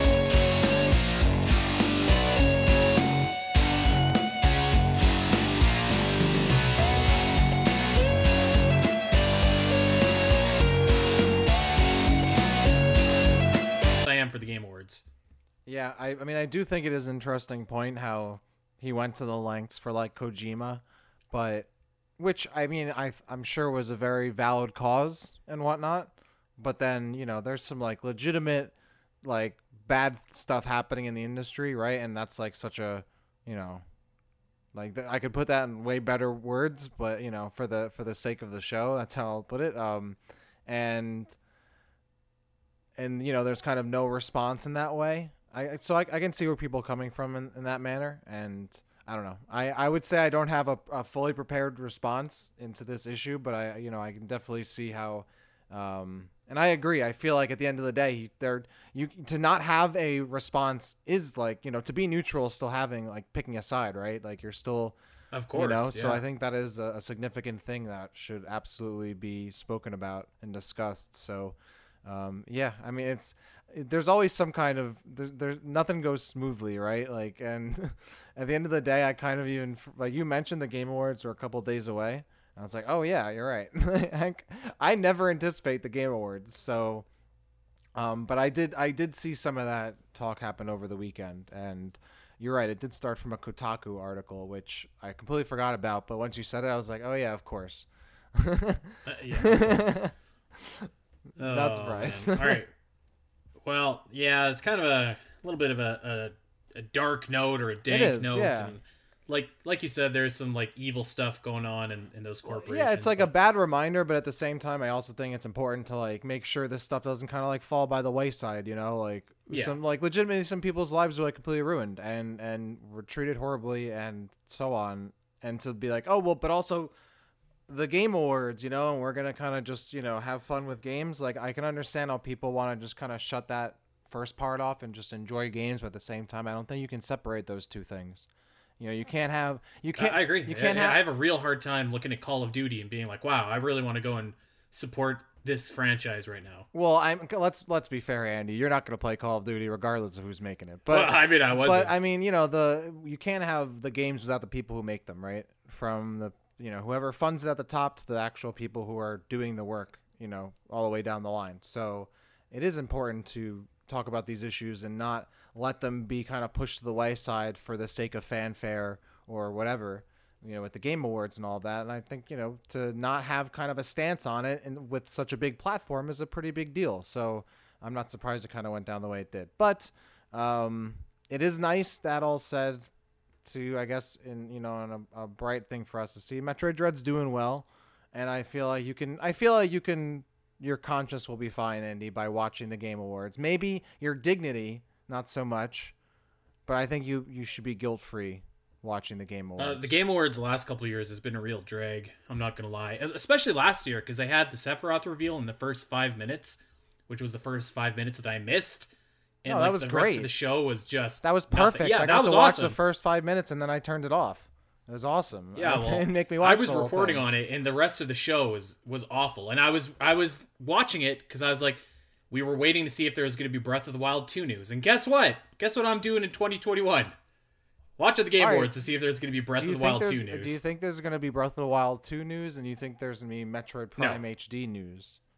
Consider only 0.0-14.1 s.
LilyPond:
<<
  \new Staff \with { instrumentName = "Lead electric guitar" } { \time 4/4 \tempo 4 = 102 cis''4. r2 d''8 | cis''8 cis''8 fis''2.~ | fis''2. r8 fis''8~ | fis''8. fis''8. cis''4~ cis''16 e''8. d''8 |
d''8 cis''4. ais'4. fis''8~ | fis''8. fis''8. cis''4~ cis''16 e''8. d''8 | }
  \new Staff \with { instrumentName = "Distorted electric guitar" } { \clef bass \time 4/4 <fis, cis>8 <fis, cis fis>8 <g, d g>8 <ais, eis ais>8 <fis, cis>8 <g, d g>4 <b, fis b>8 | <fis, cis>8 <fis, cis fis>8 <fis, cis>8 r8 <g, d g>8 <fis, cis>8 r8 <cis gis cis'>8 | <fis, cis>8 <fis, cis fis>8 <g, d g>8 <ais, eis ais>8 <g, d g>4 <b, fis b>4 | <fis, cis fis>8 <fis, cis>8 <b, fis b>8 <fis, cis>8 <fis, cis fis>8 <fis, cis>8 r8 <g, d g>8~ |
<g, d g>4 <fis, cis fis>8 <ais, eis ais>8 <fis, cis>8 <fis, cis fis>8 <fis, cis>8 <d a d'>8 | <fis, cis fis>8 <fis, cis>8 <b, fis b>8 <fis, cis>8 <fis, cis fis>8 <fis, cis>8 r8 <g, d g>8 | }
  \new Staff \with { instrumentName = "Distorted electric guitar" } { \clef bass \time 4/4 <fis, cis>8 <fis, cis fis>8 <g, d g>8 <ais, eis ais>8 <fis, cis>8 <g, d g>4 <b, fis b>8 | <fis, cis>8 <fis, cis fis>8 <fis, cis>8 r8 <g, d g>8 <fis, cis>8 r8 <cis gis cis'>8 | <fis, cis>8 <fis, cis fis>8 <g, d g>8 <ais, eis ais>8 <g, d g>4 <b, fis b>4 | <fis, cis fis>8 <fis, cis>8 <b, fis b>8 <fis, cis>8 <fis, cis fis>8 <fis, cis>8 r8 <g, d g>8~ |
<g, d g>4 <fis, cis fis>8 <ais, eis ais>8 <fis, cis>8 <fis, cis fis>8 <fis, cis>8 <d a d'>8 | <fis, cis fis>8 <fis, cis>8 <b, fis b>8 <fis, cis>8 <fis, cis fis>8 <fis, cis>8 r8 <g, d g>8 | }
  \new Staff \with { instrumentName = "Distorted electric guitar" } { \clef bass \time 4/4 <fis, cis>8 <fis, cis fis>8 <g, d g>8 <ais, eis ais>8 <fis, cis>8 <g, d g>4 <b, fis b>8 | <fis, cis>8 <fis, cis fis>8 <fis, cis>8 r8 <g, d g>8 <fis, cis>8 r8 <cis gis cis'>8 | <fis, cis>8 <fis, cis fis>8 <g, d g>8 <ais, eis ais>8 <g, d g>4 <b, fis b>4 | <fis, cis fis>8 <fis, cis>8 <b, fis b>8 <fis, cis>8 <fis, cis fis>8 <fis, cis>8 r8 <g, d g>8~ |
<g, d g>4 <fis, cis fis>8 <ais, eis ais>8 <fis, cis>8 <fis, cis fis>8 <fis, cis>8 <d a d'>8 | <fis, cis fis>8 <fis, cis>8 <b, fis b>8 <fis, cis>8 <fis, cis fis>8 <fis, cis>8 r8 <g, d g>8 | }
  \new Staff \with { instrumentName = "Picked electric bass" } { \clef bass \time 4/4 fis,,8 fis,,8 g,,8 ais,,8 fis,,8 g,,4 b,,8 | fis,,8 fis,,8 fis,,8 r8 g,,8 fis,,8 r8 cis,8 | fis,,8 fis,,8 g,,8 ais,,8 g,,4 b,,4 | fis,,8 fis,,8 b,,8 fis,,8 fis,,8 fis,,8 r8 g,,8~ |
g,,4 fis,,8 ais,,8 fis,,8 fis,,8 fis,,8 d,8 | fis,,8 fis,,8 b,,8 fis,,8 fis,,8 fis,,8 r8 g,,8 | }
  \new DrumStaff \with { instrumentName = "Drums" } \drummode { \time 4/4 <cymc bd>8 bd8 <cymc sn>8 bd8 <cymc bd>8 bd8 <cymc sn>8 bd8 | <cymc bd>8 bd8 <cymc sn>4 <cymc bd>8 bd8 <cymc sn>8 bd8 | <cymc bd>8 bd8 <cymc sn>8 bd8 sn8 tommh16 tommh16 toml8 tomfh16 tomfh16 | <cymc bd>8 <bd cymr>8 <cymr sn>8 <bd cymr>8 <bd cymr>8 <bd cymr>8 <cymr sn>8 <bd cymr>8 |
<bd cymr>8 cymr8 <cymr sn>8 <bd cymr>8 <bd cymr>8 <bd cymr>8 <cymr sn>8 <bd cymr>8 | <cymc bd>8 <bd cymr>8 <cymr sn>8 <bd cymr>8 <bd cymr>8 <bd cymr>8 <cymr sn>8 <bd cymr>8 | }
>>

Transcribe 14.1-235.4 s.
I am for the Game Awards. Yeah, I, I mean, I do think it is an interesting point how he went to the lengths for like Kojima, but which I mean, I I'm sure was a very valid cause and whatnot. But then you know, there's some like legitimate like bad stuff happening in the industry, right? And that's like such a you know, like I could put that in way better words, but you know, for the for the sake of the show, that's how I'll put it. Um, and and you know there's kind of no response in that way i so i, I can see where people are coming from in, in that manner and i don't know i i would say i don't have a, a fully prepared response into this issue but i you know i can definitely see how um and i agree. I feel like at the end of the day there you to not have a response is like you know to be neutral still having like picking a side right? Like you're still Of course, you know so i think that is a, a significant thing that should absolutely be spoken about and discussed. So um, yeah i mean it's there's always some kind of there, there's nothing goes smoothly right? Like and at the end of the day i kind of even like you mentioned the game awards were a couple days away i was like oh yeah you're right I, I never anticipate the game awards so um, but I did I did see some of that talk happen over the weekend, and you're right. It did start from a Kotaku article, which I completely forgot about. But once you said it, I was like, oh yeah, of course. Uh, yeah, of course. Not Oh, surprised. man. All right. Well, yeah, it's kind of a little bit of a, a, a dark note or a dank note. yeah. And like like you said, there's some like evil stuff going on in, in those corporations. Yeah, it's like a bad reminder, but at the same time, I also think it's important to like make sure this stuff doesn't kind of like fall by the wayside. You know, like Yeah. some like legitimately, some people's lives were like completely ruined and and were treated horribly and so on. And to be like, oh well, but also the game awards, you know, and we're gonna kind of just you know have fun with games. Like I can understand how people want to just kind of shut that first part off and just enjoy games, but at the same time, I don't think you can separate those two things. You know, you can't have you I, can't. I agree. You can't I, have. I have a real hard time looking at Call of Duty and being like, wow, I really want to go and support this franchise right now. Well, I'm let's let's be fair, Andy. You're not going to play Call of Duty regardless of who's making it. But well, I mean, I wasn't. but I mean, you know, the you can't have the games without the people who make them, right? From the you know whoever funds it at the top to the actual people who are doing the work, you know, all the way down the line. So it is important to talk about these issues and not let them be kind of pushed to the wayside for the sake of fanfare or whatever you know, with the Game Awards and all that. And I think, you know, to not have kind of a stance on it and with such a big platform is a pretty big deal. So I'm not surprised it kind of went down the way it did. But um, it is nice, that all said, to, I guess, in, you know, in a, a bright thing for us to see. Metroid Dread's doing well. And I feel like you can, I feel like you can, your conscience will be fine, Andy, by watching the Game Awards. Maybe your dignity, not so much. But I think you, you should be guilt free watching the Game Awards. Uh, the Game Awards the last couple of years has been a real drag. I'm not gonna lie, especially last year because they had the Sephiroth reveal in the first five minutes, which was the first five minutes that I missed. And No, that like, was the great. rest of the show was just That was nothing. perfect. Yeah, I that got was to watch the first five minutes and then I turned it off. It was awesome. Yeah, well, didn't make me watch. I was reporting thing. on it, and the rest of the show was was awful. And I was I was watching it because I was like, we were waiting to see if there was going to be Breath of the Wild 2 news. And guess what? Guess what I'm doing in 2021? Watching the Game right. Awards to see if there's going to be Breath of the Wild 2 news. do you think there's going to be Breath of the Wild 2 news and you think there's going to be Metroid Prime HD news